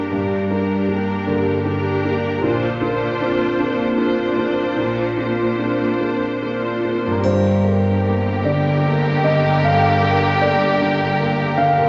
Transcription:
Already playing: grand piano A#3 D4 A#4, viola section D4 G4, harp D4 G4, violin section A#4
0.11 double bass section G1, harp G2, cello section G2, grand piano G2
0.50 harp A#3, viola section D4 G4, grand piano D4 A#4, violin section A#4
0.88 grand piano A#3 D4 A#4, harp G4
1.26 cello section G2, harp D3, grand piano A#3 D4 A#4
1.65 grand piano D4 A#4, viola section D4 G4, harp G4, violin section A#4
2.04 grand piano A#3 D4 A#4
2.41 double bass section A#1, harp A#2, cello section A#2, grand piano A#2, viola section D4 F4, violin section C5
2.81 viola section D4 F4, grand piano D4 A#4, violin section C5
3.19 grand piano C4 D4 A#4, harp F4
3.58 cello section A#2, grand piano C4 D4 A#4
3.97 grand piano D4 A#4, viola section D4 F4, harp F4, violin section C5
4.37 grand piano C4 D4 A#4
4.76 double bass section A#1, cello section A#2, harp A#2, grand piano A#2
5.17 harp C4, grand piano D4 A#4, viola section D4 F4, violin section C5
5.58 grand piano C4 D4 A#4, harp F4
6.00 cello section A#2, grand piano C4 D4 A#4
6.41 grand piano D4 A#4, viola section D4 F4, harp F4, violin section C5
6.84 grand piano C4 D4 A#4
7.06 harp G2
7.11 harp A#3
7.19 double bass section G1, harp G4, violin section A#4
7.24 cello section G2, grand piano G2 C5, viola section D3, violin section G4, triangle
7.65 grand piano A#4
8.05 grand piano A#3
8.45 grand piano D3 D5
8.84 grand piano A#3
9.24 grand piano D3 D#5
9.64 grand piano G2 F5
10.03 grand piano A#4
10.42 grand piano A#3 D5
10.82 grand piano D3
11.20 grand piano A#3
11.57 grand piano D3 F5
11.78 harp A#2
11.82 harp C4

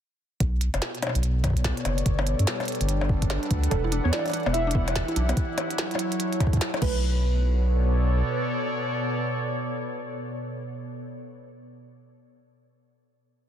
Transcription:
0.40 analog synth bass B1, ambient pad B2, kick, closed hi-hat
0.61 closed hi-hat
0.74 analog synth bass F#1, closed hi-hat, percussion blips
0.79 ambient pad B3 A4, snare, closed hi-hat
0.95 closed hi-hat
1.02 closed hi-hat, percussion blips
1.07 percussion blips
1.09 percussion blips
1.15 analog synth bass B1, ambient pad C#5 D5, closed hi-hat
1.23 closed hi-hat
1.44 kick, closed hi-hat, percussion blips
1.47 kick
1.50 kick
1.53 kick, closed hi-hat
1.64 kick, snare, closed hi-hat
1.77 closed hi-hat
1.85 analog synth bass F#1, closed hi-hat, percussion blips
1.98 closed hi-hat
2.06 analog synth bass G1, ambient pad G3, kick, closed hi-hat
2.19 percussion blips
2.27 closed hi-hat
2.39 analog synth bass G2, closed hi-hat
2.47 ambient pad D4, snare, closed hi-hat
2.60 closed hi-hat, percussion blips
2.65 closed hi-hat
2.68 closed hi-hat
2.72 closed hi-hat
2.75 closed hi-hat
2.81 analog synth bass G1, ambient pad B4 F#5, closed hi-hat
2.89 closed hi-hat
3.01 percussion blips
3.09 kick
3.22 kick, closed hi-hat
3.30 snare, closed hi-hat, percussion blips
3.43 closed hi-hat
3.51 analog synth bass D2, kick, closed hi-hat
3.64 closed hi-hat
3.70 analog synth bass E1, ambient pad E3, synth keys A4, kick, closed hi-hat, percussion blips
3.84 synth arpeggio sound E4
3.92 synth arpeggio sound D4, closed hi-hat
4.04 analog synth bass E2, synth arpeggio sound B3, ambient pad E4, synth keys C#5
4.11 synth arpeggio sound E4, synth keys D5, snare, closed hi-hat, percussion blips
4.19 percussion blips
4.26 closed hi-hat, percussion blips
4.28 closed hi-hat
4.30 closed hi-hat, percussion blips
4.32 closed hi-hat
4.34 synth arpeggio sound D4, closed hi-hat
4.43 analog synth bass E1, synth arpeggio sound B3, closed hi-hat, percussion blips
4.48 ambient pad G4 D5
4.53 synth arpeggio sound E4, synth keys E5, closed hi-hat
4.67 synth arpeggio sound D4, closed hi-hat
4.75 synth arpeggio sound B3, kick
4.88 closed hi-hat, percussion blips
4.96 kick, snare, closed hi-hat
5.08 synth arpeggio sound E4, closed hi-hat
5.16 analog synth bass B1, synth arpeggio sound D4, closed hi-hat
5.29 synth arpeggio sound B3, closed hi-hat, percussion blips
5.37 ambient pad F#3, kick, closed hi-hat
5.58 closed hi-hat, percussion blips
5.64 ambient pad C#5
5.71 closed hi-hat
5.78 snare, closed hi-hat
5.91 closed hi-hat, percussion blips
5.96 ambient pad A4, closed hi-hat
6.12 closed hi-hat
6.20 closed hi-hat
6.33 closed hi-hat
6.40 kick, closed hi-hat, percussion blips
6.47 kick
6.53 kick, closed hi-hat
6.57 kick, snare, closed hi-hat
6.74 closed hi-hat, percussion blips
6.82 analog synth bass B1, ambient pad B2, synth arpeggio sound A3, synth keys B4, kick, crash
6.89 ambient pad B3
7.17 ambient pad A4
7.22 ambient pad C#5
7.28 ambient pad D5

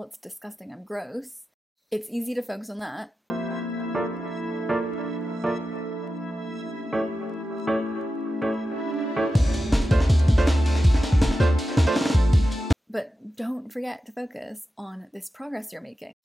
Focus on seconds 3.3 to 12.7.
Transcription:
Already playing: ambient pad F3 A#3, synth texture E4 E5
3.38 ambient pad D4 A4
3.95 grand piano A#3 F4 A4 D5
4.69 grand piano A#3 F4 A4 D5
5.44 grand piano A#3 F4 A4 D5
6.36 ambient pad A3 C#4 E4 G4
6.93 grand piano A3 E4 G4 C#5
7.67 grand piano A3 E4 G4 C#5
8.42 grand piano A3 E4 G4 C#5
8.60 swell
9.16 grand piano A3 E4 G4 C#5
9.35 808-style bass D2, ambient pad A3 C4 D4 F4, synth texture A4 A5, kick, crash, ride, tambourine, impact
9.44 snare
9.53 ride, tambourine
9.72 808-style bass D1, snare, ride, tambourine
9.81 closed hi-hat, ride
9.91 808-style bass D2, grand piano A3 D4 F4 C5, kick, ride, tambourine
10.00 snare
10.09 808-style bass D2, ride, tambourine
10.19 ride
10.28 808-style bass D2, kick, ride, tambourine
10.37 grand piano A3 D4 F4 C5, snare
10.46 snare, ride, tambourine
10.65 open hi-hat, ride
10.75 snare
10.84 kick, ride, tambourine
10.94 snare
11.03 snare, ride, tambourine
11.12 kick, snare
11.21 808-style bass D1, snare, open hi-hat, tambourine
11.31 snare
11.40 808-style bass D2, grand piano A3 D4 F4 C5, snare, tambourine
11.58 ride, tambourine
11.68 snare, tambourine
11.77 808-style bass D2, snare, ride, tambourine
11.82 snare, tambourine
11.87 grand piano A3 D4 F4 C5, snare, ride, tambourine
11.91 snare, tambourine
11.95 snare, ride, tambourine
12.01 snare, ride
12.06 snare, ride
12.10 snare, ride
12.14 808-style bass A1, ride, tambourine
12.33 808-style bass C2, ambient pad A#3 C4 G4, kick, ride, tambourine
12.42 snare
12.51 ride, tambourine

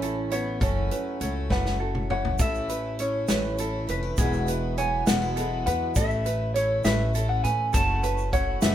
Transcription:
Already playing: upright bass A1, steel-string acoustic guitar E2 E3 C#4, twelve-string acoustic guitar A2 E3 A3 C#4 E4, clean electric guitar C#4
0.02 steel-string acoustic guitar E4, ukulele A4, closed hi-hat
0.30 twelve-string acoustic guitar A3 C#4 E4, clean electric guitar B3, ukulele C#5, closed hi-hat
0.60 upright bass F#1, steel-string acoustic guitar F#2, twelve-string acoustic guitar F#3 A3 C#4 E4, clean electric guitar C#4, ukulele A4, kick, closed hi-hat
0.91 steel-string acoustic guitar F#3, ukulele B4, closed hi-hat
1.20 upright bass C#2, twelve-string acoustic guitar F#3 A3 C#4 E4, ukulele C#5, closed hi-hat
1.50 upright bass F#1, steel-string acoustic guitar C#3, twelve-string acoustic guitar F#3 A3 C#4 E4, ukulele B4, clean electric guitar F#5, kick, snare
1.66 snare
1.80 steel-string acoustic guitar F#4, ukulele A4
1.95 mid tom
2.10 twelve-string acoustic guitar A3 C#4 E4, ukulele C#5, clean electric guitar F#5, mid tom
2.25 floor tom
2.39 upright bass A1, twelve-string acoustic guitar A2 E3 A3 C#4 E4, ukulele A4, clean electric guitar E5, kick, closed hi-hat, shaker
2.55 shaker
2.69 twelve-string acoustic guitar A3 C#4 E4, ukulele B4, closed hi-hat, shaker
2.99 twelve-string acoustic guitar E3 A3 C#4 E4, ukulele C#5, clean electric guitar C#5, closed hi-hat
3.28 upright bass A1, twelve-string acoustic guitar A2 E3 A3 C#4 E4, ukulele B4, snare, closed hi-hat, shaker
3.58 twelve-string acoustic guitar E3 A3 C#4 E4, ukulele A4, closed hi-hat, shaker
3.87 upright bass F1, twelve-string acoustic guitar A3 C#4 E4, ukulele B4, clean electric guitar B4, closed hi-hat
4.03 steel-string acoustic guitar E4
4.17 upright bass E1, twelve-string acoustic guitar E2 B2 F#3 G#3 B3 E4, steel-string acoustic guitar E3 G#4, ukulele G#4, kick, closed hi-hat, shaker
4.33 shaker
4.47 twelve-string acoustic guitar G#3 B3 E4, ukulele B4, closed hi-hat, shaker
4.51 twelve-string acoustic guitar F#3
4.77 twelve-string acoustic guitar F#3 G#3 B3 E4, ukulele C#5, clean electric guitar G#5, closed hi-hat
5.06 upright bass E1, twelve-string acoustic guitar E2 B2 F#3 G#3 B3 E4, steel-string acoustic guitar E3 C#4, ukulele B4, clean electric guitar F#5, snare, closed hi-hat, shaker
5.22 steel-string acoustic guitar E4
5.36 twelve-string acoustic guitar F#3 G#3 B3 E4, steel-string acoustic guitar G#4, ukulele A4, closed hi-hat, shaker
5.66 upright bass E2, twelve-string acoustic guitar F#3 G#3 B3 E4, ukulele B4, clean electric guitar F#5, closed hi-hat
5.95 upright bass A1, twelve-string acoustic guitar A2 E3 A3 C#4 E4, ukulele A4, clean electric guitar E5, kick, closed hi-hat, shaker
6.10 shaker
6.25 twelve-string acoustic guitar A3 C#4 E4, ukulele B4, closed hi-hat, shaker
6.54 twelve-string acoustic guitar E3 A3 C#4, clean electric guitar C#5, ukulele C#5, closed hi-hat
6.58 twelve-string acoustic guitar E4
6.84 upright bass A1, twelve-string acoustic guitar A2 E3 A3 C#4 E4, ukulele B4, clean electric guitar E5, snare, closed hi-hat, shaker
7.14 twelve-string acoustic guitar E3 A3 C#4 E4, ukulele A4, closed hi-hat, shaker
7.29 clean electric guitar F#5
7.44 upright bass A2, twelve-string acoustic guitar A3 C#4 E4, ukulele B4, clean electric guitar G#5, closed hi-hat
7.73 upright bass F#1, twelve-string acoustic guitar F#2 C#3 E3 A3 C#4 F#4, ukulele A4, clean electric guitar A5, kick, closed hi-hat, shaker
8.03 twelve-string acoustic guitar E3 A3 C#4 F#4, ukulele B4, closed hi-hat, shaker
8.18 shaker
8.33 twelve-string acoustic guitar E3 A3 C#4 F#4, ukulele C#5, clean electric guitar F#5, kick, closed hi-hat, shaker
8.62 upright bass F#1, twelve-string acoustic guitar F#2 C#3 E3 A3 C#4 F#4, ukulele B4, clean electric guitar E5, snare, closed hi-hat, shaker

